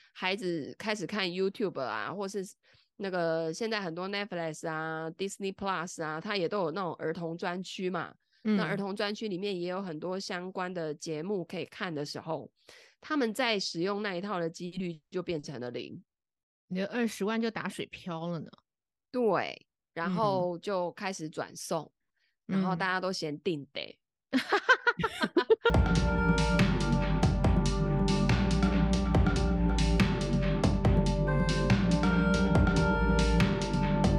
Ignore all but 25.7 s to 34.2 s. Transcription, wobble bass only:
X:1
M:4/4
L:1/8
Q:"Swing 16ths" 1/4=141
K:Gm
V:1 name="Wobble bass" clef=bass
B,,,2 A,,,2 G,,,4 | G,,,4 B,,,4- | B,,,2 A,,,2 G,,,4 | G,,,4 B,,,4- |
B,,,2 A,,,2 G,,,4 |]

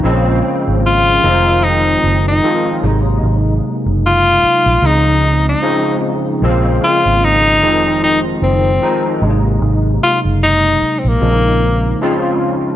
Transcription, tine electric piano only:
X:1
M:4/4
L:1/8
Q:"Swing 16ths" 1/4=75
K:Bbm
V:1 name="Tine electric piano" clef=bass
[D,F,A,B,C]3 [E,F,A,CE]2 z [E,F,A,CF] [C,G,A,B,E]- | [C,G,A,B,E]2 z2 [D,=E,F,A,C_E]2 [D,F,A,CE] z | [C,D,F,A,B,C]3 [E,F,A,CE]2 z [E,F,A,CE] [C,G,A,B,=DE]- | [C,G,A,B,=DE]2 z2 [_D,F,A,C=DE]2 [_D,F,A,CF] z |]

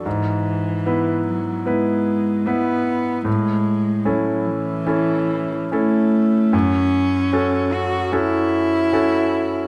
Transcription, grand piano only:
X:1
M:4/4
L:1/8
Q:1/4=75
K:F#m
V:1 name="Grand piano"
G,,2 [B,EB]2 [B,EB]2 [B,EB]2 | A,,2 [CEA]2 [CEA]2 [CEA]2 | F,,2 [CFA]2 [CFA]2 [CFA]2 |]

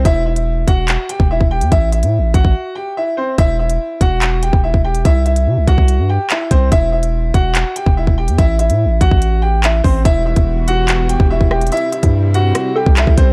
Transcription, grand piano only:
X:1
M:4/4
L:1/8
Q:1/4=144
K:Em
V:1 name="Grand piano"
[Ee] [Ee]2 [Ff]2 [Gg] [Ee] [Gg] | [Ee] [Ee]2 [Ff]2 [Gg] [Ee] [Cc] | [Ee] [Ee]2 [Ff]2 [Gg] [Ee] [Gg] | [Ee] [Ee]2 [Ff]2 [Gg] [Ee] [Cc] |
[Ee] [Ee]2 [Ff]2 [Gg] [Ee] [Gg] | [Ee] [Ee]2 [Ff]2 [Gg] [Ee] [Cc] | [Ee] [Ee]2 [Ff]2 [Gg] [Ee] [Gg] | [Ee] [Ee]2 [Ff]2 [Gg] [Ee] [Cc] |]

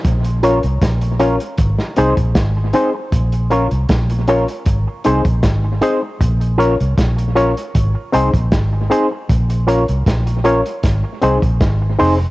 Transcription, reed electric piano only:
X:1
M:4/4
L:1/8
Q:1/4=78
K:Bbm
V:1 name="Reed electric piano"
z [DFBd] z [DFBd] z [CEAc] z [CEAc] | z [DFBd] z [DFBd] z [CEAc] z [CEAc] | z [DFBd] z [DFBd] z [CEAc] z [CEAc] | z [DFBd] z [DFBd] z [CEAc] z [CEAc] |]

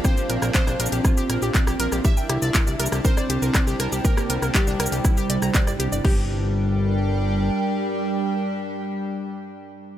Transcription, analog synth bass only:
X:1
M:4/4
L:1/16
Q:1/4=120
K:Gm
V:1 name="Analog synth bass" clef=bass
z2 B,,, B,,, z B,,, B,,, B,,, z2 B,,, B,,, z B,,, B,,, B,,, | z2 C,, C,, z C,, C,, C,, z2 C,, C,, z C,, C,, C,, | z2 C,, C,, z C,, C,, C,, z2 C,, C,, z G,,, C,, G,,, | G,,,12 z4 |
z16 |]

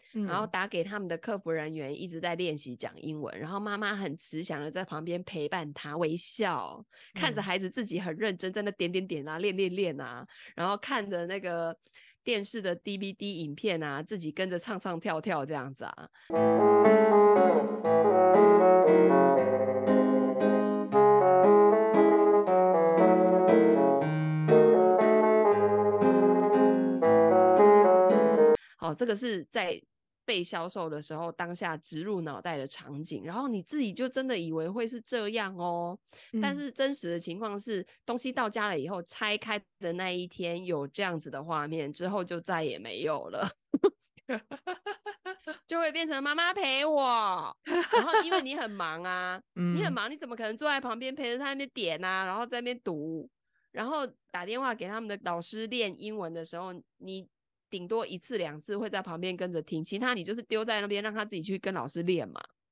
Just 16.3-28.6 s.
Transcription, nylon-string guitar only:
X:1
M:3/4
L:1/8
Q:1/4=118
K:G#phr
V:1 name="Nylon-string guitar"
A,,2 [G,A,C]2 [G,A,C]2 | A,,2 [F,A,E]2 [F,A,E]2 | G,,2 [G,^B,D]2 [G,B,D]2 | C,2 [G,CE]2 [G,CE]2 |
F,,2 [F,A,E]2 [F,A,E]2 | D,2 [A,DF]2 [A,DF]2 | G,,2 [F,G,^B,]2 [F,G,B,]2 | A,,2 [G,A,C]2 [G,A,C]2 |]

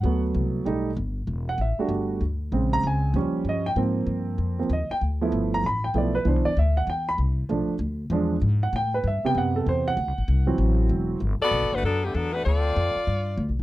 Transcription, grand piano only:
X:1
M:4/4
L:1/8
Q:"Swing" 1/4=193
K:G
V:1 name="Grand piano"
f z6 z | z f e2 z4 | z _b _a2 z2 _e g | z6 _e g |
z3 _b =b g d B | c d e f g b z2 | z6 z f | g B e g f A c f- |
f4 z4 | z8 | z8 |]
V:2 name="Grand piano"
[F,A,B,]4 [G,A,^D] z3 | z3 [G,A,DF]3 z2 | [_D,_A,C]4 [=F,G,_D]3 z | [=F,_B,C]4- [F,B,C] [F,B,C] z2 |
z [=F,A,B,E]3 z2 [F,A,B,E] z | [E,B,D] z6 z | [=F,A,D] z3 [F,^G,D] z3 | z3 [C,B,G]4- [C,B,G] |
z3 [E,F,C]4- [E,F,C] | z8 | z8 |]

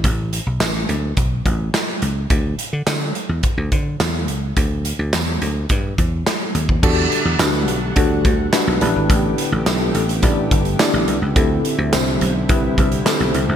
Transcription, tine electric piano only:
X:1
M:4/4
L:1/8
Q:1/4=106
K:Dmix
V:1 name="Tine electric piano"
z8 | z8 | z8 | [DFGA] z [DFGB] z [DFGA] z [DFGB] [DEGB]- |
[DEGB] z [DEGA] z [DEGd] z [DEGd] z | [CEGA] z [CEGc] z [CEGB] z [CEGA] z |]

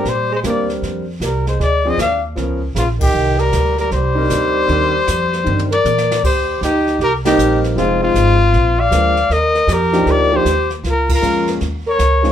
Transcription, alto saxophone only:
X:1
M:4/4
L:1/8
Q:"Swing" 1/4=156
K:Cm
V:1 name="Alto saxophone"
G, A, B, z3 G, A, | A, C D z3 _D, E,- | E, G,2 G, G,4- | G,4- G, B3 |
G2 E2 G E2 z | C C4 d3 | B2 G2 B G2 z | F F3 z B3 |]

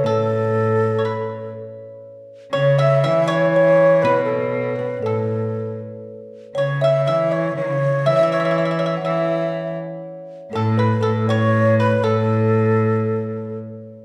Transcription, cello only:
X:1
M:2/4
L:1/16
Q:1/4=60
K:none
V:1 name="Cello" clef=bass
A,,6 z2 | z2 ^C,2 E,4 | B,,4 A,,3 z | z2 ^C,2 E,2 C,2 |
E,4 E,3 z | z2 A,,2 A,,4 | A,,6 z2 |]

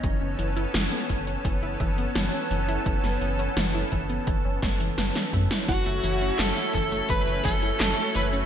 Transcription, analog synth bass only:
X:1
M:4/4
L:1/16
Q:1/4=85
K:F#m
V:1 name="Analog synth bass" clef=bass
F,,, F,,, F,,,2 F,,, z F,,,2 F,,, F,,, F,,,2 F,,, z F,,,2 | F,,, F,,, F,,,2 F,,,2 F,,,2 F,,, F,,, F,,,2 F,,, z F,, z | F,,, F,,, F,,,2 F,,, z F,,,2 F,,, F,,, F,,,2 F,,, z F,,,2 |]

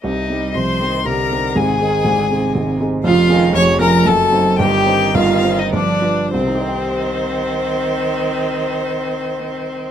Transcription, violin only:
X:1
M:3/4
L:1/16
Q:1/4=111
K:Cm
V:1 name="Violin"
e4 c'4 b4 | a8- a2 z2 | f4 _d'2 b2 =a4 | g4 f3 e d4 |
c12- | c12 |]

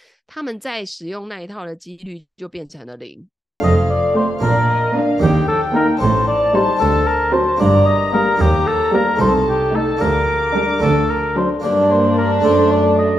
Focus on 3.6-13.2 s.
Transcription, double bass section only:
X:1
M:6/8
L:1/8
Q:3/8=75
K:Gm
V:1 name="Double bass section" clef=bass
F,,,3 B,,,3 | E,,3 A,,,3 | D,,3 G,,,3 | E,,3 C,,3 |
D,,3 D,,3 | z6 |]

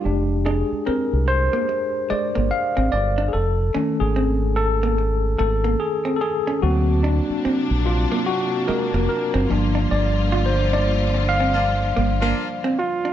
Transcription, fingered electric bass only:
X:1
M:4/4
L:1/16
Q:"Swing 16ths" 1/4=73
K:Fdor
V:1 name="Fingered electric bass" clef=bass
F,,,3 z2 C,,2 z4 G,,, z A,,, G,,,2 | F,,,2 z ^G,,,6- G,,, G,,,2 z4 | D,,3 z2 ^A,,,2 z4 ^E,,, z ^F,,, G,,,2 | G,,,8- G,,,2 G,,,2 z4 |]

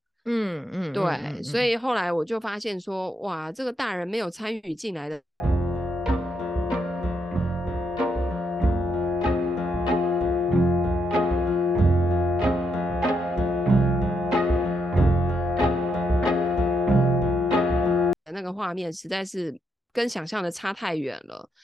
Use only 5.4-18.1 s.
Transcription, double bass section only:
X:1
M:5/4
L:1/8
Q:1/4=94
K:Fdor
V:1 name="Double bass section" clef=bass
F,,,2 z4 F,,,2 z2 | F,,,2 z4 F,,,2 z2 | F,,,2 z4 C,,2 z2 | F,,,2 z4 C,,2 z2 |]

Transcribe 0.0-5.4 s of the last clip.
嗯嗯，对，所以后来我就发现说，哇，这个大人没有参与进来的